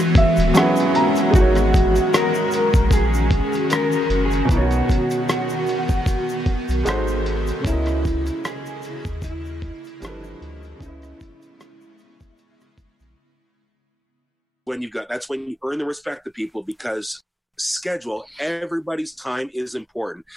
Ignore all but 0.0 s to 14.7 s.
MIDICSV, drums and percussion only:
0, 0, Header, 1, 2, 480
1, 0, Start_track
1, 0, Tempo, 789474
1, 812, Time_signature, 4, 2, 24, 8
1, 8917, End_track
2, 0, Start_track
2, 0, Title_t, "Drums"
2, 92, Note_on_c, 9, 36, 89
2, 97, Note_on_c, 9, 42, 60
2, 153, Note_off_c, 9, 36, 0
2, 157, Note_off_c, 9, 42, 0
2, 222, Note_on_c, 9, 82, 48
2, 242, Note_on_c, 9, 42, 50
2, 283, Note_off_c, 9, 82, 0
2, 303, Note_off_c, 9, 42, 0
2, 332, Note_on_c, 9, 42, 72
2, 333, Note_on_c, 9, 82, 67
2, 349, Note_on_c, 9, 37, 116
2, 393, Note_off_c, 9, 42, 0
2, 394, Note_off_c, 9, 82, 0
2, 410, Note_off_c, 9, 37, 0
2, 463, Note_on_c, 9, 82, 51
2, 486, Note_on_c, 9, 42, 36
2, 524, Note_off_c, 9, 82, 0
2, 546, Note_off_c, 9, 42, 0
2, 578, Note_on_c, 9, 42, 61
2, 638, Note_off_c, 9, 42, 0
2, 704, Note_on_c, 9, 82, 48
2, 715, Note_on_c, 9, 42, 45
2, 764, Note_off_c, 9, 82, 0
2, 775, Note_off_c, 9, 42, 0
2, 813, Note_on_c, 9, 36, 109
2, 822, Note_on_c, 9, 42, 80
2, 822, Note_on_c, 9, 82, 66
2, 874, Note_off_c, 9, 36, 0
2, 883, Note_off_c, 9, 42, 0
2, 883, Note_off_c, 9, 82, 0
2, 944, Note_on_c, 9, 42, 38
2, 952, Note_on_c, 9, 37, 35
2, 953, Note_on_c, 9, 82, 44
2, 1005, Note_off_c, 9, 42, 0
2, 1012, Note_off_c, 9, 37, 0
2, 1013, Note_off_c, 9, 82, 0
2, 1058, Note_on_c, 9, 82, 41
2, 1059, Note_on_c, 9, 36, 80
2, 1071, Note_on_c, 9, 42, 61
2, 1119, Note_off_c, 9, 82, 0
2, 1120, Note_off_c, 9, 36, 0
2, 1132, Note_off_c, 9, 42, 0
2, 1189, Note_on_c, 9, 82, 48
2, 1190, Note_on_c, 9, 42, 43
2, 1250, Note_off_c, 9, 82, 0
2, 1251, Note_off_c, 9, 42, 0
2, 1300, Note_on_c, 9, 82, 68
2, 1301, Note_on_c, 9, 42, 73
2, 1303, Note_on_c, 9, 37, 95
2, 1361, Note_off_c, 9, 82, 0
2, 1362, Note_off_c, 9, 42, 0
2, 1364, Note_off_c, 9, 37, 0
2, 1425, Note_on_c, 9, 82, 45
2, 1485, Note_off_c, 9, 82, 0
2, 1528, Note_on_c, 9, 82, 49
2, 1542, Note_on_c, 9, 42, 63
2, 1589, Note_off_c, 9, 82, 0
2, 1603, Note_off_c, 9, 42, 0
2, 1665, Note_on_c, 9, 36, 86
2, 1666, Note_on_c, 9, 82, 55
2, 1674, Note_on_c, 9, 42, 40
2, 1726, Note_off_c, 9, 36, 0
2, 1727, Note_off_c, 9, 82, 0
2, 1735, Note_off_c, 9, 42, 0
2, 1768, Note_on_c, 9, 36, 82
2, 1773, Note_on_c, 9, 82, 61
2, 1778, Note_on_c, 9, 42, 86
2, 1829, Note_off_c, 9, 36, 0
2, 1834, Note_off_c, 9, 82, 0
2, 1839, Note_off_c, 9, 42, 0
2, 1909, Note_on_c, 9, 82, 55
2, 1970, Note_off_c, 9, 82, 0
2, 2010, Note_on_c, 9, 36, 89
2, 2015, Note_on_c, 9, 42, 57
2, 2071, Note_off_c, 9, 36, 0
2, 2076, Note_off_c, 9, 42, 0
2, 2144, Note_on_c, 9, 82, 49
2, 2160, Note_on_c, 9, 42, 51
2, 2205, Note_off_c, 9, 82, 0
2, 2221, Note_off_c, 9, 42, 0
2, 2250, Note_on_c, 9, 42, 79
2, 2257, Note_on_c, 9, 82, 70
2, 2267, Note_on_c, 9, 37, 117
2, 2311, Note_off_c, 9, 42, 0
2, 2318, Note_off_c, 9, 82, 0
2, 2328, Note_off_c, 9, 37, 0
2, 2383, Note_on_c, 9, 82, 49
2, 2443, Note_off_c, 9, 82, 0
2, 2495, Note_on_c, 9, 42, 60
2, 2555, Note_off_c, 9, 42, 0
2, 2621, Note_on_c, 9, 82, 41
2, 2633, Note_on_c, 9, 42, 41
2, 2681, Note_off_c, 9, 82, 0
2, 2694, Note_off_c, 9, 42, 0
2, 2730, Note_on_c, 9, 36, 118
2, 2739, Note_on_c, 9, 82, 75
2, 2740, Note_on_c, 9, 42, 77
2, 2791, Note_off_c, 9, 36, 0
2, 2799, Note_off_c, 9, 82, 0
2, 2801, Note_off_c, 9, 42, 0
2, 2862, Note_on_c, 9, 42, 34
2, 2868, Note_on_c, 9, 82, 43
2, 2923, Note_off_c, 9, 42, 0
2, 2929, Note_off_c, 9, 82, 0
2, 2974, Note_on_c, 9, 82, 42
2, 2976, Note_on_c, 9, 36, 79
2, 2987, Note_on_c, 9, 42, 64
2, 3035, Note_off_c, 9, 82, 0
2, 3037, Note_off_c, 9, 36, 0
2, 3048, Note_off_c, 9, 42, 0
2, 3104, Note_on_c, 9, 82, 53
2, 3107, Note_on_c, 9, 42, 41
2, 3165, Note_off_c, 9, 82, 0
2, 3168, Note_off_c, 9, 42, 0
2, 3216, Note_on_c, 9, 82, 67
2, 3217, Note_on_c, 9, 42, 71
2, 3219, Note_on_c, 9, 37, 102
2, 3277, Note_off_c, 9, 82, 0
2, 3278, Note_off_c, 9, 42, 0
2, 3280, Note_off_c, 9, 37, 0
2, 3340, Note_on_c, 9, 82, 48
2, 3401, Note_off_c, 9, 82, 0
2, 3444, Note_on_c, 9, 82, 47
2, 3460, Note_on_c, 9, 42, 61
2, 3505, Note_off_c, 9, 82, 0
2, 3521, Note_off_c, 9, 42, 0
2, 3581, Note_on_c, 9, 82, 50
2, 3582, Note_on_c, 9, 36, 88
2, 3591, Note_on_c, 9, 42, 41
2, 3642, Note_off_c, 9, 82, 0
2, 3643, Note_off_c, 9, 36, 0
2, 3652, Note_off_c, 9, 42, 0
2, 3686, Note_on_c, 9, 36, 94
2, 3688, Note_on_c, 9, 82, 62
2, 3695, Note_on_c, 9, 42, 90
2, 3747, Note_off_c, 9, 36, 0
2, 3749, Note_off_c, 9, 82, 0
2, 3756, Note_off_c, 9, 42, 0
2, 3826, Note_on_c, 9, 82, 51
2, 3886, Note_off_c, 9, 82, 0
2, 3929, Note_on_c, 9, 36, 102
2, 3932, Note_on_c, 9, 42, 55
2, 3989, Note_off_c, 9, 36, 0
2, 3993, Note_off_c, 9, 42, 0
2, 4064, Note_on_c, 9, 82, 47
2, 4079, Note_on_c, 9, 42, 47
2, 4125, Note_off_c, 9, 82, 0
2, 4140, Note_off_c, 9, 42, 0
2, 4170, Note_on_c, 9, 42, 87
2, 4175, Note_on_c, 9, 82, 67
2, 4187, Note_on_c, 9, 37, 118
2, 4231, Note_off_c, 9, 42, 0
2, 4236, Note_off_c, 9, 82, 0
2, 4248, Note_off_c, 9, 37, 0
2, 4302, Note_on_c, 9, 82, 50
2, 4363, Note_off_c, 9, 82, 0
2, 4415, Note_on_c, 9, 42, 65
2, 4476, Note_off_c, 9, 42, 0
2, 4541, Note_on_c, 9, 82, 49
2, 4551, Note_on_c, 9, 42, 46
2, 4602, Note_off_c, 9, 82, 0
2, 4612, Note_off_c, 9, 42, 0
2, 4649, Note_on_c, 9, 36, 113
2, 4656, Note_on_c, 9, 42, 75
2, 4660, Note_on_c, 9, 82, 71
2, 4709, Note_off_c, 9, 36, 0
2, 4717, Note_off_c, 9, 42, 0
2, 4721, Note_off_c, 9, 82, 0
2, 4778, Note_on_c, 9, 42, 36
2, 4785, Note_on_c, 9, 37, 36
2, 4790, Note_on_c, 9, 82, 46
2, 4838, Note_off_c, 9, 42, 0
2, 4846, Note_off_c, 9, 37, 0
2, 4850, Note_off_c, 9, 82, 0
2, 4893, Note_on_c, 9, 82, 42
2, 4896, Note_on_c, 9, 36, 88
2, 4907, Note_on_c, 9, 42, 59
2, 4954, Note_off_c, 9, 82, 0
2, 4956, Note_off_c, 9, 36, 0
2, 4968, Note_off_c, 9, 42, 0
2, 5024, Note_on_c, 9, 82, 52
2, 5025, Note_on_c, 9, 42, 46
2, 5085, Note_off_c, 9, 82, 0
2, 5086, Note_off_c, 9, 42, 0
2, 5135, Note_on_c, 9, 82, 61
2, 5137, Note_on_c, 9, 42, 68
2, 5139, Note_on_c, 9, 37, 104
2, 5196, Note_off_c, 9, 82, 0
2, 5197, Note_off_c, 9, 42, 0
2, 5199, Note_off_c, 9, 37, 0
2, 5264, Note_on_c, 9, 82, 46
2, 5325, Note_off_c, 9, 82, 0
2, 5365, Note_on_c, 9, 82, 52
2, 5380, Note_on_c, 9, 42, 58
2, 5426, Note_off_c, 9, 82, 0
2, 5441, Note_off_c, 9, 42, 0
2, 5503, Note_on_c, 9, 36, 99
2, 5504, Note_on_c, 9, 82, 51
2, 5511, Note_on_c, 9, 42, 41
2, 5563, Note_off_c, 9, 36, 0
2, 5565, Note_off_c, 9, 82, 0
2, 5572, Note_off_c, 9, 42, 0
2, 5606, Note_on_c, 9, 36, 95
2, 5606, Note_on_c, 9, 82, 69
2, 5617, Note_on_c, 9, 42, 87
2, 5667, Note_off_c, 9, 36, 0
2, 5667, Note_off_c, 9, 82, 0
2, 5678, Note_off_c, 9, 42, 0
2, 5749, Note_on_c, 9, 82, 56
2, 5810, Note_off_c, 9, 82, 0
2, 5850, Note_on_c, 9, 36, 90
2, 5854, Note_on_c, 9, 42, 55
2, 5910, Note_off_c, 9, 36, 0
2, 5915, Note_off_c, 9, 42, 0
2, 5985, Note_on_c, 9, 82, 45
2, 6001, Note_on_c, 9, 42, 53
2, 6046, Note_off_c, 9, 82, 0
2, 6062, Note_off_c, 9, 42, 0
2, 6092, Note_on_c, 9, 42, 86
2, 6096, Note_on_c, 9, 82, 75
2, 6109, Note_on_c, 9, 37, 118
2, 6153, Note_off_c, 9, 42, 0
2, 6157, Note_off_c, 9, 82, 0
2, 6169, Note_off_c, 9, 37, 0
2, 6224, Note_on_c, 9, 82, 47
2, 6285, Note_off_c, 9, 82, 0
2, 6337, Note_on_c, 9, 42, 58
2, 6398, Note_off_c, 9, 42, 0
2, 6460, Note_on_c, 9, 82, 46
2, 6474, Note_on_c, 9, 42, 44
2, 6521, Note_off_c, 9, 82, 0
2, 6535, Note_off_c, 9, 42, 0
2, 6569, Note_on_c, 9, 36, 117
2, 6579, Note_on_c, 9, 42, 81
2, 6579, Note_on_c, 9, 82, 65
2, 6630, Note_off_c, 9, 36, 0
2, 6640, Note_off_c, 9, 42, 0
2, 6640, Note_off_c, 9, 82, 0
2, 6700, Note_on_c, 9, 42, 35
2, 6708, Note_on_c, 9, 37, 35
2, 6708, Note_on_c, 9, 82, 44
2, 6761, Note_off_c, 9, 42, 0
2, 6768, Note_off_c, 9, 37, 0
2, 6769, Note_off_c, 9, 82, 0
2, 6813, Note_on_c, 9, 82, 41
2, 6816, Note_on_c, 9, 36, 90
2, 6826, Note_on_c, 9, 42, 62
2, 6873, Note_off_c, 9, 82, 0
2, 6877, Note_off_c, 9, 36, 0
2, 6887, Note_off_c, 9, 42, 0
2, 6943, Note_on_c, 9, 82, 49
2, 6946, Note_on_c, 9, 42, 48
2, 7004, Note_off_c, 9, 82, 0
2, 7007, Note_off_c, 9, 42, 0
2, 7055, Note_on_c, 9, 42, 67
2, 7055, Note_on_c, 9, 82, 72
2, 7057, Note_on_c, 9, 37, 102
2, 7116, Note_off_c, 9, 42, 0
2, 7116, Note_off_c, 9, 82, 0
2, 7118, Note_off_c, 9, 37, 0
2, 7180, Note_on_c, 9, 82, 45
2, 7240, Note_off_c, 9, 82, 0
2, 7285, Note_on_c, 9, 82, 49
2, 7298, Note_on_c, 9, 42, 58
2, 7345, Note_off_c, 9, 82, 0
2, 7359, Note_off_c, 9, 42, 0
2, 7420, Note_on_c, 9, 82, 51
2, 7422, Note_on_c, 9, 36, 96
2, 7431, Note_on_c, 9, 42, 45
2, 7481, Note_off_c, 9, 82, 0
2, 7483, Note_off_c, 9, 36, 0
2, 7492, Note_off_c, 9, 42, 0
2, 7525, Note_on_c, 9, 82, 63
2, 7533, Note_on_c, 9, 42, 81
2, 7586, Note_off_c, 9, 82, 0
2, 7594, Note_off_c, 9, 42, 0
2, 7664, Note_on_c, 9, 82, 57
2, 7671, Note_on_c, 9, 37, 35
2, 7725, Note_off_c, 9, 82, 0
2, 7732, Note_off_c, 9, 37, 0
2, 7768, Note_on_c, 9, 36, 91
2, 7769, Note_on_c, 9, 82, 44
2, 7771, Note_on_c, 9, 42, 56
2, 7829, Note_off_c, 9, 36, 0
2, 7830, Note_off_c, 9, 82, 0
2, 7831, Note_off_c, 9, 42, 0
2, 7902, Note_on_c, 9, 82, 45
2, 7918, Note_on_c, 9, 42, 47
2, 7962, Note_off_c, 9, 82, 0
2, 7978, Note_off_c, 9, 42, 0
2, 8917, End_track
0, 0, End_of_file